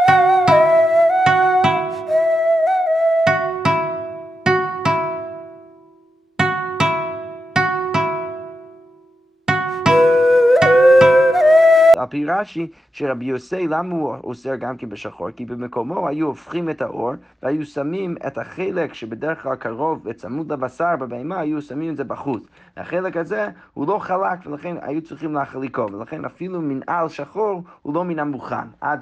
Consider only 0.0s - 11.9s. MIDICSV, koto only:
0, 0, Header, 1, 2, 480
1, 0, Start_track
1, 0, Tempo, 790514
1, 297, Time_signature, 4, 2, 24, 8
1, 3179, Tempo, 769231
1, 7362, End_track
2, 0, Start_track
2, 0, Title_t, "Koto"
2, 0, Program_c, 0, 107
2, 0, Note_on_c, 0, 64, 51
2, 48, Note_on_c, 0, 66, 50
2, 286, Note_off_c, 0, 64, 0
2, 288, Note_on_c, 0, 64, 57
2, 764, Note_off_c, 0, 66, 0
2, 766, Note_on_c, 0, 66, 50
2, 993, Note_off_c, 0, 64, 0
2, 995, Note_on_c, 0, 64, 45
2, 1981, Note_off_c, 0, 66, 0
2, 1983, Note_on_c, 0, 66, 46
2, 2215, Note_off_c, 0, 64, 0
2, 2217, Note_on_c, 0, 64, 55
2, 2706, Note_off_c, 0, 66, 0
2, 2708, Note_on_c, 0, 66, 47
2, 2944, Note_off_c, 0, 64, 0
2, 2947, Note_on_c, 0, 64, 46
2, 3899, Note_off_c, 0, 66, 0
2, 3902, Note_on_c, 0, 66, 51
2, 4153, Note_off_c, 0, 64, 0
2, 4156, Note_on_c, 0, 64, 59
2, 4626, Note_off_c, 0, 66, 0
2, 4628, Note_on_c, 0, 66, 50
2, 4866, Note_off_c, 0, 64, 0
2, 4868, Note_on_c, 0, 64, 46
2, 5826, Note_off_c, 0, 66, 0
2, 5829, Note_on_c, 0, 66, 53
2, 6061, Note_off_c, 0, 64, 0
2, 6063, Note_on_c, 0, 64, 64
2, 6534, Note_off_c, 0, 66, 0
2, 6537, Note_on_c, 0, 66, 57
2, 6779, Note_off_c, 0, 64, 0
2, 6781, Note_on_c, 0, 64, 52
2, 7362, Note_off_c, 0, 64, 0
2, 7362, Note_off_c, 0, 66, 0
2, 7362, End_track
0, 0, End_of_file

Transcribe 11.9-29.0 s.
על פי רש"י שרבי יוסי למה הוא אוסר גם כן בשחור? כי במקומו היו הופכים את האור והיו שמים את החלק שבדרך כלל קרוב וצמוד לבשר בבהמה היו שמים את זה בחוץ. והחלק הזה הוא לא חלק ולכן היו צריכים להחליקו ולכן אפילו מנעל שחור הוא לא מן המוכן עד,